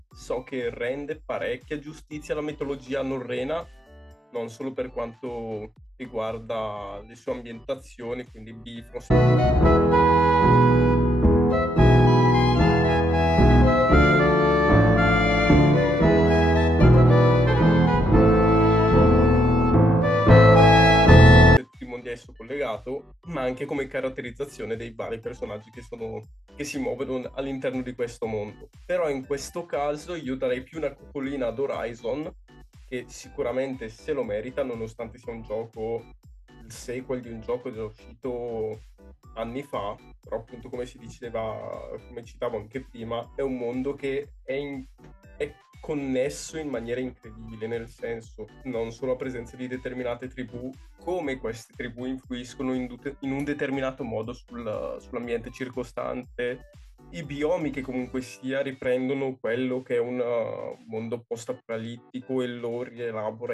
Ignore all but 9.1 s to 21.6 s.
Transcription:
9.10 upright bass B1, grand piano B1 B2 D#3 A3 B3 F#4, violin B4, bandoneon E5
9.38 violin D#5, bandoneon F#5
9.42 upright bass C#2, grand piano C#2
9.49 grand piano D2, upright bass D2
9.55 grand piano D#2, upright bass D#2
9.61 grand piano E2 E3 G#3 B3 G#4, upright bass E2, bandoneon E5
9.65 violin B4
9.92 violin G#4, bandoneon B4
10.41 grand piano B1 B2 E3 G#3 B3 G#4, upright bass B1
11.22 grand piano E2 E3 G#3 B3 G#4, upright bass E2
11.50 violin C5, bandoneon E5
11.76 grand piano B1 B2 E3 G#3 B3 G#4, upright bass B1, violin E5, bandoneon G#5
12.04 violin G#5, bandoneon B5
12.32 violin G#5, bandoneon C6
12.57 upright bass E2, grand piano E2 E3 G#3 B3, violin F5, bandoneon A5
12.62 grand piano G#4
12.84 violin E5, bandoneon G#5
13.10 violin E5, bandoneon G#5
13.37 grand piano B1 B2 E3 G#3 B3 G#4, upright bass B1
13.63 violin C5, bandoneon E5
13.89 grand piano D2 D3 F3 A3 D4, upright bass D2, violin D5, bandoneon F5
13.93 grand piano A4
14.16 violin A4, bandoneon D5
14.68 grand piano A1 A2 F3 A3 D4 A4, upright bass A1
14.95 violin D5, bandoneon F5
15.49 grand piano D2 D3 F3 A3 D4 A4, upright bass D2
15.74 violin B4, bandoneon D5
16.00 upright bass E2, grand piano E2 E3 G#3 B3 G#4, violin B4, bandoneon E5
16.28 violin E5, bandoneon G#5
16.55 violin E5, bandoneon A5
16.79 upright bass B1, grand piano B1 B2 E3 G#3 B3, violin D5, bandoneon F5
16.83 grand piano G#4
16.93 violin C5, bandoneon E5
17.07 violin B4, bandoneon D5
17.46 violin A4, bandoneon C5
17.54 violin G#4, bandoneon B4
17.60 upright bass E2, grand piano E2 E3 G#3 B3 G#4, violin A4, bandoneon C5
17.87 violin G#4, bandoneon B4
17.93 upright bass F#1, grand piano F#1
17.99 upright bass G1, grand piano G1
18.06 grand piano G#1, upright bass G#1
18.12 upright bass A1, grand piano A1 A2 E3 A3 C4, violin E4, bandoneon A4
18.16 grand piano A4
18.91 upright bass E1, grand piano E1 E2 E3 A3 C4 A4
19.73 upright bass A1, grand piano A1 A2 E3 A3 C4 A4
20.02 violin B4, bandoneon D5
20.27 upright bass A1, grand piano A1 A2 E3 A3 C4 A4, violin C5, bandoneon E5
20.55 violin E5, bandoneon G#5
21.06 upright bass E1, grand piano E1 E2 E3 A3 C4 A4, violin E5, bandoneon A5

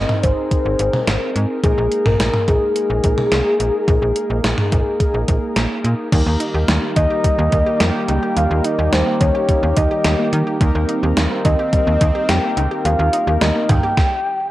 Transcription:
Already playing: analog polysynth C4 D#4 G#4 A#4, soft synth lead D#5
0.09 mid tom
0.23 fm bass G#1, soft synth lead C5, kick, closed hi-hat
0.51 kick, closed hi-hat
0.66 fm bass G#1
0.79 fm bass G#1, closed hi-hat
0.93 mid tom
1.07 fm bass G#1, snare, closed hi-hat
1.36 fm bass G#2, closed hi-hat
1.64 fm bass A#1, analog polysynth A#3 D#4 G#4 A#4, soft synth lead G#4, kick, closed hi-hat
1.78 fm bass A#1
1.92 closed hi-hat
2.06 fm bass A#1, soft synth lead A#4, mid tom
2.20 fm bass A#1, snare, closed hi-hat
2.33 mid tom
2.48 fm bass A#1, soft synth lead G#4, kick, closed hi-hat
2.76 closed hi-hat
2.90 fm bass A#1
3.04 fm bass A#1, kick, closed hi-hat
3.18 mid tom
3.32 fm bass C2, snare, closed hi-hat
3.60 fm bass A#1, closed hi-hat
3.88 fm bass A#1, kick, closed hi-hat
4.02 fm bass A#1
4.16 closed hi-hat
4.30 fm bass A#1
4.44 fm bass A#1, snare, closed hi-hat
4.58 mid tom
4.72 fm bass A#1, kick, closed hi-hat
5.00 kick, closed hi-hat
5.14 fm bass A#1
5.28 fm bass A#1, kick, closed hi-hat
5.56 fm bass A#1, snare, closed hi-hat
5.84 fm bass A#2, closed hi-hat
6.12 fm bass D#2, analog synth pad D#3 G3 A#3 G4, synth arpeggio sound G3, analog polysynth A#3 D#4 G4 A#4, kick, closed hi-hat, crash
6.26 fm bass D#2, synth arpeggio sound A#3
6.40 synth arpeggio sound D#4, closed hi-hat
6.54 fm bass D#2, synth arpeggio sound G4
6.68 fm bass D#2, synth arpeggio sound G3, snare, closed hi-hat
6.82 synth arpeggio sound A#3
6.96 fm bass D#2, synth arpeggio sound D#4, soft synth lead D#5, kick, closed hi-hat
7.10 synth arpeggio sound G4
7.24 synth arpeggio sound G3, kick, closed hi-hat
7.38 fm bass D#2, synth arpeggio sound A#3
7.52 fm bass D#2, synth arpeggio sound D#4, kick, closed hi-hat
7.66 synth arpeggio sound G4
7.80 fm bass F2, synth arpeggio sound G3, soft synth lead G5, snare, closed hi-hat
7.95 synth arpeggio sound A#3
8.09 fm bass C#2, synth arpeggio sound D#4, soft synth lead G5, closed hi-hat
8.23 synth arpeggio sound G4
8.37 fm bass D#2, synth arpeggio sound G3, soft synth lead F5, closed hi-hat
8.51 fm bass D#2, synth arpeggio sound A#3
8.64 synth arpeggio sound D#4, soft synth lead D#5, closed hi-hat
8.79 fm bass D#2, synth arpeggio sound G4
8.93 fm bass D#2, synth arpeggio sound G3, soft synth lead C5, snare, closed hi-hat
9.07 synth arpeggio sound A#3
9.21 fm bass D#2, synth arpeggio sound D#4, soft synth lead C#5, kick, closed hi-hat
9.35 synth arpeggio sound G4
9.49 synth arpeggio sound G3, kick, closed hi-hat
9.63 fm bass D#2, synth arpeggio sound A#3
9.77 fm bass D#2, synth arpeggio sound D#4, soft synth lead D#5, kick, closed hi-hat
9.91 synth arpeggio sound G4
10.05 fm bass D#2, synth arpeggio sound G3, snare, closed hi-hat
10.19 synth arpeggio sound A#3
10.33 fm bass D#3, synth arpeggio sound D#4, closed hi-hat
10.47 synth arpeggio sound G4
10.61 fm bass D#2, synth arpeggio sound G3, analog polysynth A#3 D#4 G4 A#4, analog synth pad C4, kick, closed hi-hat
10.75 fm bass D#2, synth arpeggio sound A#3
10.89 synth arpeggio sound D#4, closed hi-hat
11.03 fm bass D#2, synth arpeggio sound G4
11.17 fm bass D#2, synth arpeggio sound G3, snare, closed hi-hat
11.31 synth arpeggio sound A#3
11.45 fm bass D#2, synth arpeggio sound D#4, soft synth lead D#5, kick, closed hi-hat
11.59 synth arpeggio sound G4
11.73 synth arpeggio sound G3, kick, closed hi-hat
11.87 fm bass D#2, synth arpeggio sound A#3
12.01 fm bass D#2, synth arpeggio sound D#4, kick, closed hi-hat
12.15 synth arpeggio sound G4
12.29 fm bass F2, synth arpeggio sound G3, soft synth lead G5, snare, closed hi-hat
12.43 synth arpeggio sound A#3
12.57 fm bass C#2, synth arpeggio sound D#4, soft synth lead G5, closed hi-hat
12.71 synth arpeggio sound G4
12.85 fm bass D#2, synth arpeggio sound G3, soft synth lead F5, closed hi-hat
12.99 fm bass D#2, synth arpeggio sound A#3
13.13 synth arpeggio sound D#4, closed hi-hat
13.27 fm bass D#2, synth arpeggio sound G4
13.41 fm bass D#2, synth arpeggio sound G3, soft synth lead D#5, snare, closed hi-hat
13.55 synth arpeggio sound A#3
13.69 fm bass D#2, synth arpeggio sound D#4, soft synth lead G5, kick, closed hi-hat, mid tom
13.83 synth arpeggio sound G4
13.97 kick, snare

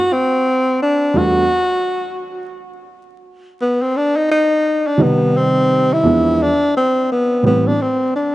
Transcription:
Already playing: tenor saxophone F#4
0.13 tenor saxophone C4
0.82 tenor saxophone D4
1.14 grand piano E2 G3 A3 B3 D4 F#4
1.18 tenor saxophone F#4
3.62 tenor saxophone B3
3.82 tenor saxophone C4
3.97 tenor saxophone D4
4.16 tenor saxophone D#4
4.31 tenor saxophone D#4
4.87 tenor saxophone D4
4.98 grand piano C3 D#3 G3 D#4
5.02 tenor saxophone B3
5.37 tenor saxophone C4
5.93 tenor saxophone E4
6.03 grand piano E2 F3 G#3 B3 D4
6.42 tenor saxophone D4
6.77 tenor saxophone C4
7.12 tenor saxophone B3
7.43 grand piano A2 E3 G3 B3 C4, tenor saxophone B3
7.67 tenor saxophone D4
7.82 tenor saxophone C4
8.16 tenor saxophone D4

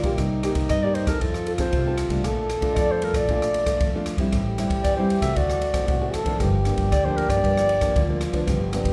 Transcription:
Already playing: nylon-string guitar D3, trombone F4
0.02 upright bass A#1, nylon-string guitar A#3 D#4 G4, kick, ride
0.18 upright bass C2, nylon-string guitar C3, trombone D#4, kick, cross-stick, ride
0.43 nylon-string guitar A#3 D#4 G4, cross-stick, ride
0.54 upright bass C2, kick, ride
0.69 nylon-string guitar G2, upright bass G2, clarinet D#5, kick, cross-stick, ride
0.83 nylon-string guitar A#3 D#4 G4, clarinet D5
0.95 clarinet C5, ride
1.06 upright bass D#2, nylon-string guitar C4 D#4 A4, clarinet A#4, kick, cross-stick, ride
1.21 upright bass F2, nylon-string guitar F3, trombone F4, clarinet A4, kick, ride
1.34 cross-stick
1.46 clarinet A4, ride
1.58 nylon-string guitar C4 D#4 A4, clarinet C5, kick, cross-stick, ride
1.72 upright bass C2, nylon-string guitar C3, kick, ride
1.87 nylon-string guitar C4 D#4 A4
1.98 cross-stick, ride
2.09 upright bass C2, nylon-string guitar A3 D4 F4, kick, ride
2.24 upright bass A#1, nylon-string guitar A#2, trombone A4, kick, cross-stick, ride
2.50 cross-stick, ride
2.61 upright bass A#1, nylon-string guitar A3 D4 F4, kick, ride
2.74 upright bass F2, nylon-string guitar F3, clarinet D5 D#5, kick, cross-stick, ride
2.92 clarinet C5
3.02 nylon-string guitar A3 D4 F4, clarinet A#4, ride
3.13 upright bass A#2, clarinet D5, kick, cross-stick, ride
3.28 upright bass A#1, nylon-string guitar A#2 A3 D4 F4, kick, ride
3.42 cross-stick
3.54 ride
3.66 nylon-string guitar A3 D4 F4, kick, cross-stick, ride
3.80 upright bass F2, nylon-string guitar F3, kick, ride
3.95 nylon-string guitar A3 D4 F4
4.06 cross-stick, ride
4.17 upright bass F2, nylon-string guitar G3 C4 E4, kick, ride
4.32 upright bass A1, nylon-string guitar A2, trombone G4, kick, cross-stick, ride
4.58 nylon-string guitar G3 C4 E4, cross-stick, ride
4.69 upright bass A1, kick, ride
4.84 upright bass E2, nylon-string guitar E3, clarinet D5, kick, cross-stick, ride
4.97 nylon-string guitar G3 C4 E4, clarinet C5
5.10 ride
5.20 upright bass C2, nylon-string guitar A3 C4 F#4, clarinet E5, kick, cross-stick, ride
5.36 upright bass D2, nylon-string guitar D3, trombone F#4, clarinet D5, kick, ride
5.50 cross-stick
5.61 ride
5.73 nylon-string guitar A3 C4 F#4, kick, cross-stick, ride
5.87 upright bass C2, nylon-string guitar A2, trombone F#4, kick, ride
6.01 nylon-string guitar A3 C4 F#4
6.13 upright bass A1, trombone A4, cross-stick, ride
6.25 nylon-string guitar F3 A#3 D4, kick, ride
6.40 upright bass G1, nylon-string guitar G2, trombone G4, kick, cross-stick, ride
6.64 nylon-string guitar F3 A#3 D4, cross-stick, ride
6.76 upright bass G1, kick, ride
6.91 upright bass D2, nylon-string guitar D3, clarinet D5, kick, cross-stick, ride
7.05 nylon-string guitar F3 A#3 D4, clarinet C5
7.17 clarinet A#4, ride
7.28 upright bass G2, nylon-string guitar F3 A#3 D4, clarinet D5, kick, cross-stick, ride
7.43 upright bass G1, nylon-string guitar G2 F3 A#3 D4, kick, ride
7.57 cross-stick
7.69 ride
7.81 nylon-string guitar F3 A#3 D4, kick, cross-stick, ride
7.96 upright bass D2, nylon-string guitar D3, trombone F4, kick, ride
8.09 nylon-string guitar F3 A#3 D4
8.21 cross-stick, ride
8.32 upright bass D2, nylon-string guitar F3 B3 D4, kick, ride
8.47 upright bass G1, nylon-string guitar G2, trombone G4, kick, cross-stick, ride
8.73 nylon-string guitar F3 B3 D4, cross-stick, ride
8.84 upright bass G1, kick, ride

